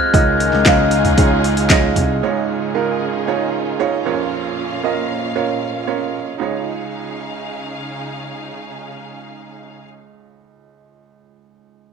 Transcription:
Already playing: C3 G#3 C4 F4 G#4 C5 D#5 F5 F6
0.12 C#2 G#2 C#3 D#3 C#4 D#4 F4 G#4 C#5 D#5, kick, open hi-hat
0.40 open hi-hat
0.53 C#2, snare
0.66 C#2 D#4 F4 G#4 C#5 F5, kick, snare, clap, open hi-hat
0.91 open hi-hat
1.05 floor tom, open hi-hat
1.18 C#2 D#4 F4 G#4 C#5 F5, kick, open hi-hat
1.44 open hi-hat
1.57 open hi-hat
1.70 D#4 F4 G#4 C#5 D#5, kick, snare, clap, open hi-hat
1.96 C2, floor tom, open hi-hat
2.23 C#2 G#2 C#3 C#4 D#4 F4 G#4 C#5
2.74 D#4 F4 G#4 A#4
3.27 D#4 F4 G#4 C#5
3.79 D#4 F4 G#4 C#5
4.05 A#1 F2 A#2 A#3 C#4 F4 A#4 C#5 F5
4.83 C#4 F4 A#4 D#5
5.35 C#4 F4 A#4 C#5
5.87 C#4 F4 A#4 C#5
6.38 C#2 C#3 C#4 D#4 F4 G#4 C#5 F5

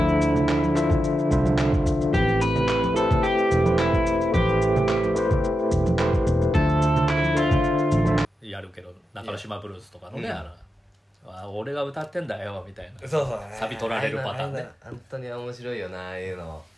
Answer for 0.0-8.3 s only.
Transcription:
Already playing: D2 D3 F3 D4 E4 F4 C5 E5
0.09 shaker
0.22 shaker
0.36 low conga, shaker
0.49 clap, shaker
0.63 high conga, shaker
0.75 D3 D4 F4 C5 E5, clap, shaker
0.90 kick, low conga, shaker
1.04 shaker
1.19 shaker
1.30 C2 D3 D4 F4 C5 E5, kick, shaker
1.45 high conga, shaker
1.58 clap, shaker
1.73 kick, shaker
1.86 kick, shaker
2.01 shaker
2.11 A1 A3 E4 G4 B4, kick, high conga, shaker
2.16 C4
2.28 shaker
2.41 B4, shaker
2.56 low conga, shaker
2.68 clap, shaker
2.83 high conga, shaker
2.94 A3 E4 G4 A4 B4, shaker
2.98 C5
3.11 kick, low conga, shaker
3.23 G4, shaker
3.38 shaker
3.51 E1, shaker
3.64 A3 E4 G4 B4, high conga, shaker
3.68 C5
3.79 E4, clap, shaker
3.93 kick, shaker
4.06 shaker
4.21 shaker
4.32 A1 A3 E4 G4 B4, kick, high conga, shaker
4.36 C5
4.49 shaker
4.62 shaker
4.76 low conga, shaker
4.89 clap, shaker
5.04 high conga, shaker
5.15 A3 E4 G4 B4, shaker
5.19 C5
5.31 kick, low conga, shaker
5.44 shaker
5.59 shaker
5.71 E1, kick, shaker
5.86 high conga, shaker
5.98 A3 E4 G4 B4 C5, clap, shaker
6.13 kick, shaker
6.27 E1, shaker
6.42 shaker
6.52 D2 D3 D4 F4 A4 C5, kick, high conga, shaker
6.56 E5
6.69 shaker
6.82 shaker
6.96 low conga, shaker
7.09 E4, clap, shaker
7.23 high conga, shaker
7.35 D3 D4 F4 C5, shaker
7.39 E5
7.51 kick, low conga, shaker
7.64 shaker
7.79 shaker
7.92 A1, shaker
8.04 D3 D4 F4 C5 E5, high conga, shaker
8.19 clap, shaker

